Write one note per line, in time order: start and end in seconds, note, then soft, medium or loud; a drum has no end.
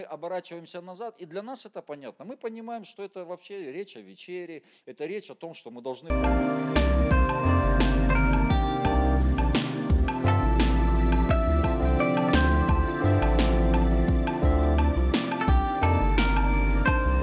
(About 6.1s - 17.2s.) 6.10 15.43 C3 medium
6.10 9.86 D#3 medium
6.10 6.21 A#3 medium
6.10 9.86 A#3 medium
6.10 6.22 C4 medium
6.10 6.21 D#4 medium
6.10 6.22 D5 medium
6.10 6.71 D5 loud
6.10 9.85 D5 medium
6.21 6.37 A#1 medium
6.21 7.40 C3 medium
6.21 7.42 D#3 medium
6.21 7.41 A#3 medium
6.21 low woodblock medium
6.21 shaker soft
6.26 7.43 F5 loud
6.41 6.51 D4 medium
6.41 shaker soft
6.58 6.74 D#4 medium
6.58 shaker soft
6.76 7.04 C2 loud
6.76 7.11 D5 loud
6.76 snare medium
6.76 low woodblock medium
6.76 shaker medium
6.94 7.09 G4 medium
6.94 shaker soft
7.10 7.25 C2 loud
7.10 7.27 C4 medium
7.10 8.09 C5 loud
7.10 kick loud
7.10 shaker soft
7.29 low woodblock medium
7.29 shaker soft
7.43 7.60 F2 medium
7.43 8.80 C3 loud
7.43 8.81 D#3 medium
7.43 8.81 A#3 medium
7.43 7.55 D4 medium
7.43 shaker medium
7.49 8.83 D5 loud
7.63 8.45 G1 loud
7.63 7.78 D#4 medium
7.63 shaker soft
7.80 snare medium
7.80 low woodblock medium
7.80 shaker soft
7.98 8.14 G4 medium
7.98 shaker soft
8.10 8.15 C5 medium
8.15 8.32 C4 medium
8.15 8.51 A#4 loud
8.15 shaker medium
8.33 low woodblock medium
8.33 shaker soft
8.50 8.60 D4 medium
8.50 9.16 G4 medium
8.50 kick loud
8.50 shaker soft
8.68 8.83 D#4 medium
8.68 shaker soft
8.84 9.32 C2 loud
8.84 9.15 C3 loud
8.84 9.16 D#3 medium
8.84 9.15 A#3 medium
8.84 9.02 D4 loud
8.84 9.16 D5 loud
8.84 kick medium
8.84 low woodblock medium
8.84 shaker medium
9.03 9.12 D#4 medium
9.03 shaker soft
9.20 9.36 G4 loud
9.20 shaker soft
9.38 9.51 A#1 medium
9.38 low woodblock medium
9.38 shaker soft
9.55 9.71 G4 medium
9.55 snare medium
9.55 shaker medium
9.73 9.88 G4 loud
9.73 shaker soft
9.89 10.04 D2 medium
9.89 15.44 F3 medium
9.89 10.06 C4 medium
9.89 17.22 D5 medium
9.89 15.43 E5 loud
9.89 kick loud
9.89 shaker soft
10.08 low woodblock medium
10.08 shaker soft
10.24 10.39 G2 loud
10.24 10.43 D3 medium
10.24 10.44 C4 medium
10.24 10.34 D4 medium
10.24 10.44 F4 medium
10.24 10.45 E5 loud
10.24 shaker medium
10.28 11.30 A4 loud
10.43 11.24 A1 loud
10.43 10.58 E4 medium
10.43 shaker soft
10.59 10.69 D4 medium
10.59 snare medium
10.59 low woodblock medium
10.59 shaker soft
10.78 10.93 F4 medium
10.78 shaker soft
10.95 11.11 C4 medium
10.95 shaker medium
11.12 low woodblock medium
11.12 shaker soft
11.29 11.39 D4 medium
11.29 11.96 E5 loud
11.29 kick loud
11.29 shaker soft
11.47 11.61 D2 loud
11.47 11.63 E4 medium
11.47 shaker soft
11.62 11.78 D3 medium
11.62 11.79 C4 medium
11.62 11.74 D4 medium
11.62 11.80 F4 medium
11.62 11.80 E5 medium
11.62 kick medium
11.62 low woodblock medium
11.62 shaker medium
11.79 11.96 C2 loud
11.79 12.98 D3 medium
11.79 13.00 F3 medium
11.79 12.99 C4 medium
11.79 11.97 F4 medium
11.79 shaker soft
11.85 13.01 G5 medium
11.99 12.15 C4 medium
11.99 12.26 D5 loud
11.99 shaker soft
12.17 low woodblock medium
12.17 shaker soft
12.29 12.35 D5 medium
12.33 12.62 D2 loud
12.33 12.44 D4 medium
12.33 13.00 C5 medium
12.33 snare medium
12.33 shaker medium
12.53 12.67 E4 medium
12.53 shaker soft
12.68 12.83 D2 medium
12.68 12.79 D4 medium
12.68 kick loud
12.68 low woodblock medium
12.68 shaker soft
12.86 13.02 F4 medium
12.86 shaker soft
13.00 13.18 G2 loud
13.00 14.37 D3 loud
13.00 14.39 F3 loud
13.00 14.38 C4 medium
13.00 13.20 C4 medium
13.05 14.40 E5 loud
13.05 shaker medium
13.22 14.03 A1 loud
13.22 low woodblock medium
13.22 shaker soft
13.38 13.48 D4 medium
13.38 snare medium
13.38 shaker soft
13.56 13.72 E4 medium
13.56 shaker soft
13.73 13.83 D4 medium
13.73 low woodblock medium
13.73 shaker medium
13.91 14.07 F4 medium
13.91 shaker soft
14.08 14.25 C4 medium
14.08 kick loud
14.08 shaker soft
14.27 low woodblock medium
14.27 shaker soft
14.42 14.90 D2 loud
14.42 14.73 D3 loud
14.42 14.74 F3 medium
14.42 14.73 C4 loud
14.42 14.53 D4 medium
14.42 14.74 E5 loud
14.42 kick medium
14.42 shaker medium
14.62 14.77 E4 medium
14.62 shaker soft
14.78 14.88 D4 medium
14.78 low woodblock medium
14.78 shaker soft
14.96 15.10 C2 medium
14.96 15.12 F4 medium
14.96 shaker soft
15.13 15.29 C4 medium
15.13 snare medium
15.13 shaker medium
15.32 low woodblock medium
15.32 shaker soft
15.41 15.48 A4 medium
15.48 15.62 C2 medium
15.48 17.22 C3 medium
15.48 17.22 D#3 medium
15.48 17.22 A#3 medium
15.48 15.58 D4 medium
15.48 15.84 G4 loud
15.48 kick loud
15.48 shaker soft
15.67 15.82 D#4 medium
15.67 shaker soft
15.81 15.97 F2 loud
15.81 16.01 C3 loud
15.81 16.02 A#3 medium
15.81 15.93 D4 medium
15.81 16.02 D#4 medium
15.81 16.17 A4 loud
15.81 16.03 D5 loud
15.81 low woodblock medium
15.81 shaker medium
16.01 16.82 G1 loud
16.01 16.16 G4 medium
16.01 shaker soft
16.18 16.35 C4 medium
16.18 16.85 A#4 loud
16.18 snare medium
16.18 shaker soft
16.37 low woodblock medium
16.37 shaker soft
16.53 16.62 D4 medium
16.53 shaker medium
16.71 16.86 D#4 medium
16.71 shaker soft
16.86 16.98 D4 medium
16.86 17.22 C5 loud
16.86 kick loud
16.86 low woodblock medium
16.86 shaker soft
17.06 17.19 C2 loud
17.06 17.21 G4 medium
17.06 shaker soft